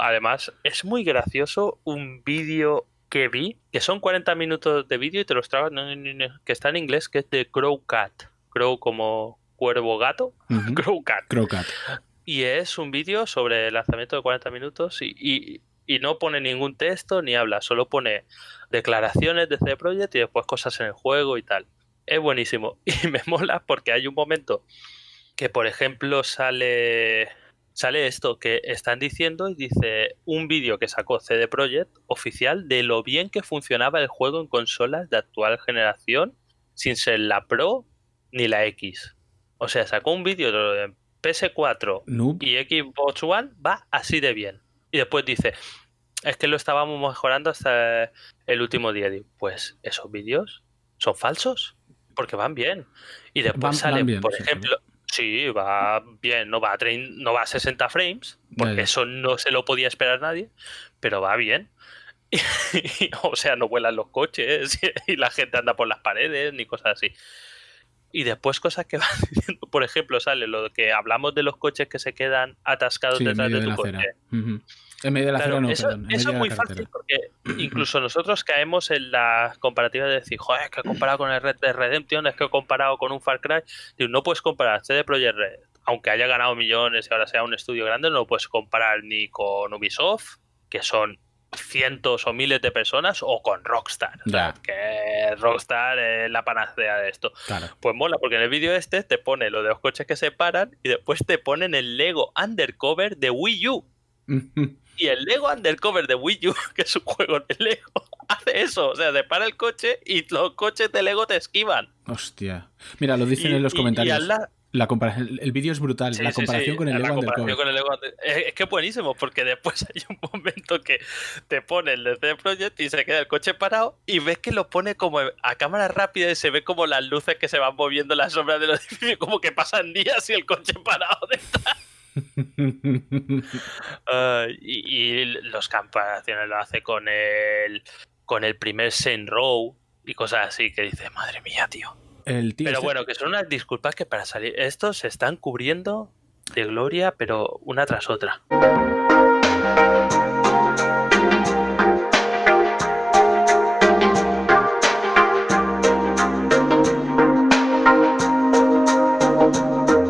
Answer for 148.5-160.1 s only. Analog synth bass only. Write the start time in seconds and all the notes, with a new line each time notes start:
Already playing: G1
148.76 D#2
149.43 F2
149.63 C2
150.10 F1
151.11 C2
151.79 C2
153.81 C2
154.49 D#1
155.50 C2
156.51 G1
157.18 G1
159.21 G1
159.88 F2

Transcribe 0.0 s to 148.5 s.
Además, es muy gracioso un vídeo que vi, que son 40 minutos de vídeo y te los traban, no, no, no, que está en inglés, que es de Crow Cat. Crow como cuervo gato. Ujú. Crow Cat. Crocat. Y es un vídeo sobre el lanzamiento de 40 minutos y, y- y no pone ningún texto ni habla, solo pone declaraciones de CD Projekt y después cosas en el juego y tal. Es buenísimo. Y me mola porque hay un momento que, por ejemplo, sale, sale esto que están diciendo y dice un vídeo que sacó CD Projekt oficial de lo bien que funcionaba el juego en consolas de actual generación sin ser la Pro ni la X. O sea, sacó un vídeo de PS4 Noob. y Xbox One va así de bien. Y después dice, es que lo estábamos mejorando hasta el último día. Digo, pues esos vídeos son falsos, porque van bien. Y después Van- sale, van bien, por sí, ejemplo, sí, va bien, no va a, trein- no va a 60 frames, porque eso no se lo podía esperar nadie, pero va bien. Y, o sea, no vuelan los coches y la gente anda por las paredes ni cosas así. Y después cosas que van diciendo, por ejemplo, sale lo que hablamos de los coches que se quedan atascados Sí, detrás de de tu la coche. En medio de la Claro, acera no, eso, perdón. es muy fácil porque incluso nosotros caemos en la comparativa de decir, joder, es que he comparado con el Red Dead Redemption, es que he comparado con un Far Cry. Digo, no puedes comparar CD Projekt Red, aunque haya ganado millones y ahora sea un estudio grande, no lo puedes comparar ni con Ubisoft, que son cientos o miles de personas, o con Rockstar. O sea, que Rockstar es la panacea de esto. Claro. Pues mola, porque en el vídeo este te pone lo de los coches que se paran y después te ponen el Lego Undercover de Wii U. Y el Lego Undercover de Wii U, que es un juego de Lego, hace eso. O sea, te para el coche y los coches de Lego te esquivan. Hostia. Mira, lo dicen Y- en los y- comentarios. y al la- La compara- el, vídeo es brutal. Sí, la comparación sí, con el Lego comparación Undercover. con el Lego Under- es, que es buenísimo, porque después hay un momento que te pone el de CD Projekt y se queda el coche parado y ves que lo pone como a cámara rápida y se ve como las luces que se van moviendo las sombras de los edificios, como que pasan días y el coche parado detrás. Ah, y, y los comparaciones lo hace con el con el primer Saint Row y cosas así que dice, madre mía, tío. El tío Pero este- bueno, que son unas disculpas que para salir. Estos se están cubriendo de gloria, pero una tras otra.